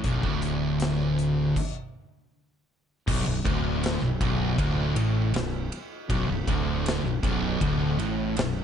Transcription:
0.04 0.22 B0 loud
0.04 0.22 B1 loud
0.04 kick loud
0.04 closed hi-hat medium
0.23 1.52 D1 medium
0.23 1.56 D2 loud
0.23 kick loud
0.42 closed hi-hat medium
0.80 snare loud
0.80 closed hi-hat loud
1.19 closed hi-hat medium
1.56 kick loud
1.56 crash loud
3.07 3.25 B0 medium
3.07 3.26 B1 loud
3.07 kick loud
3.07 crash loud
3.26 3.44 B0 medium
3.26 3.45 B1 medium
3.45 3.98 D1 loud
3.45 4.01 D2 loud
3.45 kick loud
3.45 ride medium
3.84 snare loud
3.84 ride loud
4.02 4.20 B0 medium
4.02 4.20 B1 medium
4.21 4.56 B0 loud
4.21 4.58 B1 medium
4.21 kick loud
4.21 ride medium
4.58 4.94 D1 loud
4.58 4.96 D2 loud
4.58 kick loud
4.58 ride loud
4.95 5.31 A1 loud
4.95 5.33 A2 loud
4.95 ride medium
5.32 5.69 B0 medium
5.32 5.64 B1 medium
5.32 snare loud
5.32 ride loud
5.72 ride medium
6.10 6.27 B0 medium
6.10 6.27 B1 loud
6.10 kick loud
6.10 ride loud
6.28 6.46 B0 medium
6.28 6.47 B1 medium
6.47 7.00 D1 loud
6.47 7.03 D2 loud
6.47 kick loud
6.47 ride medium
6.86 snare loud
6.86 ride loud
7.03 7.21 B0 medium
7.03 7.22 B1 medium
7.23 7.58 B0 medium
7.23 7.60 B1 loud
7.23 kick loud
7.23 ride medium
7.61 7.96 D1 medium
7.61 7.98 D2 loud
7.61 kick loud
7.61 ride loud
7.99 8.34 A1 loud
7.99 8.35 A2 loud
7.99 ride medium
8.37 8.63 B0 medium
8.37 8.63 B1 medium
8.37 snare loud
8.37 ride loud

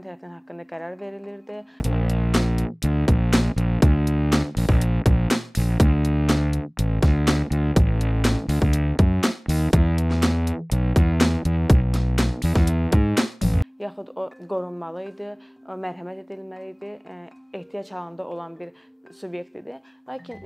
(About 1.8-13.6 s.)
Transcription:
1.84 2.63 A#1 loud
1.84 closed hi-hat medium
2.10 closed hi-hat medium
2.34 snare loud
2.34 closed hi-hat medium
2.58 closed hi-hat medium
2.83 3.03 D2 medium
2.83 closed hi-hat loud
3.08 3.48 A#1 medium
3.08 kick medium
3.08 closed hi-hat medium
3.33 snare loud
3.33 closed hi-hat loud
3.56 3.76 A#1 medium
3.56 closed hi-hat medium
3.82 4.41 D2 medium
3.82 kick loud
3.82 closed hi-hat medium
4.07 closed hi-hat medium
4.32 snare loud
4.32 closed hi-hat loud
4.57 4.66 A#1 medium
4.57 open hi-hat medium
4.69 4.98 A#1 medium
4.69 kick medium
4.81 closed hi-hat loud
5.06 5.25 A#1 medium
5.06 kick medium
5.06 closed hi-hat medium
5.30 snare loud
5.30 closed hi-hat loud
5.55 5.76 A#1 medium
5.55 open hi-hat medium
5.80 6.58 D2 loud
5.80 kick loud
5.80 closed hi-hat medium
6.05 closed hi-hat medium
6.29 snare loud
6.29 closed hi-hat medium
6.53 closed hi-hat medium
6.79 6.98 A1 loud
6.79 closed hi-hat medium
7.03 7.42 D2 medium
7.03 kick medium
7.03 snare soft
7.03 closed hi-hat medium
7.27 snare loud
7.27 closed hi-hat medium
7.51 7.71 D2 medium
7.51 closed hi-hat medium
7.76 8.35 A1 loud
7.76 kick loud
7.76 closed hi-hat medium
8.01 closed hi-hat medium
8.24 snare loud
8.24 closed hi-hat loud
8.48 8.59 D2 medium
8.48 open hi-hat medium
8.62 8.91 D2 medium
8.62 kick medium
8.73 closed hi-hat loud
8.99 9.18 F#2 medium
8.99 kick medium
8.99 closed hi-hat medium
9.23 snare loud
9.23 closed hi-hat loud
9.48 9.68 D#2 medium
9.48 open hi-hat medium
9.73 10.51 E2 loud
9.73 kick loud
9.73 closed hi-hat medium
9.98 closed hi-hat medium
10.11 snare soft
10.22 snare loud
10.22 closed hi-hat medium
10.47 closed hi-hat medium
10.72 10.91 B1 loud
10.72 closed hi-hat loud
10.96 11.35 E2 medium
10.96 kick medium
10.96 closed hi-hat medium
11.20 snare loud
11.20 closed hi-hat loud
11.45 11.65 E2 medium
11.45 closed hi-hat medium
11.70 12.29 B1 medium
11.70 kick loud
11.70 closed hi-hat medium
11.94 snare soft
11.94 closed hi-hat medium
12.18 snare loud
12.18 closed hi-hat loud
12.42 12.53 E2 medium
12.42 open hi-hat medium
12.55 12.86 E2 medium
12.55 kick medium
12.55 snare soft
12.67 closed hi-hat loud
12.92 13.13 G#2 medium
12.92 kick medium
12.92 closed hi-hat medium
13.17 snare loud
13.17 closed hi-hat loud
13.41 13.62 A1 medium
13.41 open hi-hat medium
13.41 high tom medium
13.54 floor tom medium

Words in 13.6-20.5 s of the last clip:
yaxud o qorunmalı idi, o mərhəmət edilməli idi, ə, ehtiyac halında olan bir subyekt idi. Lakin